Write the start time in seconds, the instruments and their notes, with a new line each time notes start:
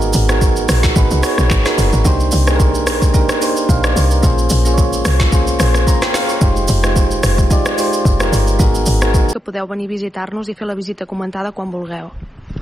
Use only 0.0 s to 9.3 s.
Already playing: log drum bass G#1, synth keys B3 D#4 F#4 G#4 A#4
0.02 shaker
0.13 log drum bass G#1, open hi-hat, shaker
0.28 synth keys B3 D#4 F#4 G#4 A#4, cross-stick, shaker
0.41 kick, shaker
0.56 shaker
0.69 log drum bass A#1, cross-stick, open hi-hat, shaker
0.83 kick, snare, shaker
0.95 log drum bass G#1, synth keys B3 D#4 F#4 G#4 B4, kick, shaker
1.11 log drum bass C2, shaker
1.22 synth keys B3 D#4 F#4 G#4 C#5, cross-stick, open hi-hat, shaker
1.38 log drum bass A#1, cross-stick, shaker
1.50 log drum bass G#1, kick, clap, shaker
1.65 synth keys B3 D#4 F#4 G#4 A#4, cross-stick, snare, shaker
1.78 log drum bass F#1, open hi-hat, shaker
1.93 log drum bass G#1, shaker
2.04 log drum bass C2, synth keys A#3 D4 D#4 G4 C5, kick, shaker
2.20 shaker
2.32 log drum bass C2, open hi-hat, shaker
2.46 synth keys A#3 D4 D#4 G4 G#4, cross-stick, shaker
2.56 synth keys A#4, kick
2.60 shaker
2.75 shaker
2.87 log drum bass A#1, cross-stick, open hi-hat, shaker
3.02 kick, shaker
3.13 synth keys A#3 D4 D#4 G4 A#4, kick, shaker
3.29 cross-stick, shaker
3.41 synth keys A#3 D4 D#4 G4 C5, open hi-hat, shaker
3.57 shaker
3.69 log drum bass A#1, synth keys F5, kick, shaker
3.84 synth keys D5, cross-stick, shaker
3.96 log drum bass C2, synth keys C5, open hi-hat, shaker
4.11 synth keys A#4, shaker
4.22 log drum bass A#1, synth keys A#3 C#4 F4 G#4 C5, kick, shaker
4.38 shaker
4.50 log drum bass A#1, open hi-hat, shaker
4.65 synth keys A#3 C#4 F4 G#4 C5, shaker
4.74 synth keys C#5, kick
4.78 shaker
4.93 shaker
5.05 log drum bass C2, cross-stick, open hi-hat, shaker
5.20 kick, snare, shaker
5.31 synth keys A#3 C#4 F4 G#4 C5, kick, shaker
5.47 shaker
5.59 log drum bass A#1, synth keys A#3 C#4 F4 G#4 C5, cross-stick, open hi-hat, shaker
5.74 cross-stick, shaker
5.87 synth keys A#5, kick, shaker
6.02 synth keys G5, cross-stick, snare, shaker
6.14 synth keys F5, cross-stick, snare, open hi-hat, shaker
6.29 synth keys C#5, shaker
6.41 log drum bass F1, synth keys G#3 D#4 F4 G4 C5, kick, shaker
6.57 shaker
6.68 log drum bass F1, open hi-hat, shaker
6.83 synth keys G#3 D#4 F4 G4 C5, cross-stick, shaker
6.96 kick, shaker
7.11 shaker
7.23 log drum bass F1, cross-stick, open hi-hat, shaker
7.38 kick, shaker
7.50 synth keys G#3 D#4 F4 G4 D5, kick, shaker
7.66 cross-stick, shaker
7.77 synth keys G#3 D#4 F4 G4 C5, open hi-hat, shaker
7.93 shaker
8.05 log drum bass F1, kick, shaker
8.19 synth keys G#3 D#4 F4 G4 A#4, cross-stick, shaker
8.32 log drum bass G1, open hi-hat, shaker
8.47 shaker
8.59 log drum bass G#1, synth keys B3 D#4 F#4 G#4 A#4, kick, shaker
8.75 shaker
8.86 log drum bass G#1, open hi-hat, shaker
9.01 synth keys B3 D#4 F#4 G#4 A#4, cross-stick, shaker
9.14 kick, shaker
9.29 shaker